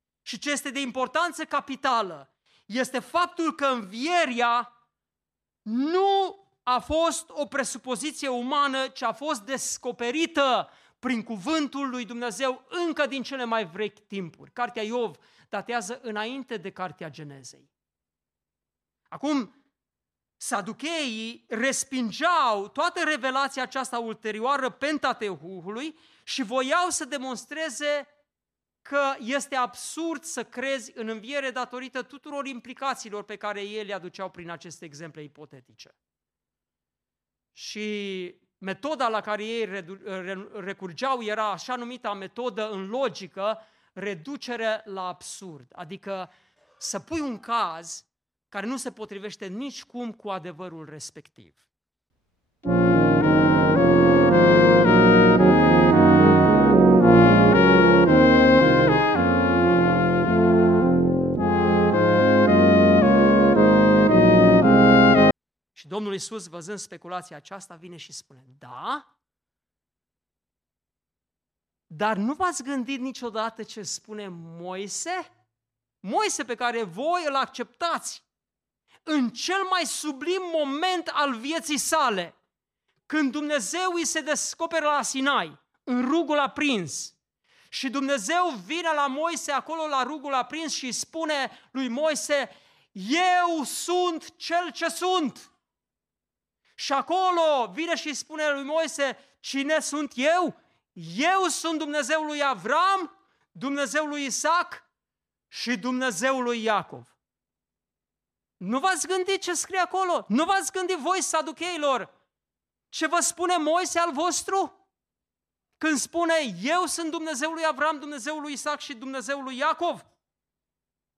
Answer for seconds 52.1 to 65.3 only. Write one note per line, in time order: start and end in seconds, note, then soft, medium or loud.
52.66 53.24 A#1 soft
52.66 52.96 F3 soft
52.66 53.23 C#4 soft
52.66 53.18 C#4 soft
52.66 53.23 F4 soft
52.95 53.21 D#3 soft
53.21 53.76 F#1 soft
53.21 53.79 D#3 soft
53.21 53.78 C4 soft
53.21 53.78 D#4 soft
53.21 53.78 A#4 medium
53.76 54.33 F1 soft
53.76 54.84 F3 soft
53.76 54.85 A#3 soft
53.76 54.32 C#4 soft
53.76 54.30 C#5 medium
54.31 54.87 G#1 soft
54.31 54.59 G#3 soft
54.31 54.86 C5 medium
54.58 54.84 A#3 medium
54.84 55.38 A#1 medium
54.84 55.38 F#3 soft
54.84 55.40 A#3 soft
54.84 55.38 D#4 soft
54.84 55.38 A#4 medium
55.39 55.95 D#2 medium
55.39 55.51 F#3 medium
55.39 55.94 C4 soft
55.39 57.02 D#4 medium
55.39 55.92 G#4 medium
55.66 55.94 F3 soft
55.93 56.47 F#2 medium
55.93 56.48 D#3 soft
55.93 56.19 A#3 soft
55.93 56.73 F#4 medium
56.20 56.32 G#3 medium
56.47 57.00 C#2 medium
56.47 56.75 G#3 medium
56.47 57.56 A#3 medium
56.73 57.02 F#3 medium
57.00 57.53 A#1 medium
57.00 57.27 F3 medium
57.00 58.07 C#4 soft
57.00 57.55 F4 medium
57.28 57.57 G#3 soft
57.54 58.06 C#2 medium
57.54 57.83 F#3 soft
57.54 58.07 C#4 soft
57.54 58.06 A#4 medium
57.81 58.09 F3 medium
58.06 58.60 D#2 medium
58.06 58.60 D#3 soft
58.06 58.86 C4 soft
58.06 58.62 C4 soft
58.06 58.90 C5 medium
58.61 58.95 C2 soft
58.61 58.96 D#3 soft
58.61 58.89 F4 soft
58.88 59.18 D#4 soft
58.88 59.17 G#4 medium
59.15 59.67 F2 soft
59.15 60.23 F3 soft
59.15 59.62 A#3 soft
59.15 59.98 C#4 soft
59.15 61.10 F4 soft
59.71 60.28 F1 soft
59.71 60.23 F3 soft
60.26 60.83 F2 soft
60.26 61.09 F3 soft
60.26 60.83 A3 soft
60.26 61.06 C4 soft
60.82 61.39 F1 soft
60.82 61.37 C4 soft
61.38 61.93 F2 soft
61.38 61.64 F3 soft
61.38 61.94 G#3 soft
61.38 61.96 C4 soft
61.38 61.89 G#4 medium
61.66 63.52 G#3 soft
61.93 62.48 G#2 soft
61.93 62.22 F3 soft
61.93 63.01 F4 soft
61.93 62.46 C5 medium
62.20 62.47 C4 soft
62.47 63.01 F#2 soft
62.47 62.74 A#3 soft
62.47 63.04 D#5 medium
62.74 64.07 A#3 soft
63.01 63.55 C#2 soft
63.01 63.58 F4 soft
63.01 63.55 C#5 medium
63.56 64.08 G#1 soft
63.56 64.09 G#3 soft
63.56 64.64 D#4 soft
63.56 64.09 C5 medium
64.09 64.62 A#1 medium
64.09 64.62 F#3 soft
64.09 64.36 D#4 soft
64.09 64.62 D#5 medium
64.36 64.64 C#4 soft
64.63 65.15 C2 medium
64.63 65.15 G#3 medium
64.63 65.31 C4 soft
64.63 65.16 C4 medium
64.63 65.17 F5 medium
65.15 65.31 G#1 medium
65.15 65.31 G#3 medium
65.15 65.31 C4 medium
65.15 65.31 D#5 medium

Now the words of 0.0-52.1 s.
și ce este de importanță capitală este faptul că învieria nu a fost o presupoziție umană, ci a fost descoperită prin cuvântul lui Dumnezeu încă din cele mai vechi timpuri. Cartea Iov datează înainte de Cartea Genezei. Acum, Saducheii respingeau toată revelația aceasta ulterioară Pentateuhului și voiau să demonstreze că este absurd să crezi în înviere datorită tuturor implicațiilor pe care ei le aduceau prin aceste exemple ipotetice. Și metoda la care ei recurgeau era așa numita metodă în logică, reducere la absurd. Adică să pui un caz care nu se potrivește nici cum cu adevărul respectiv.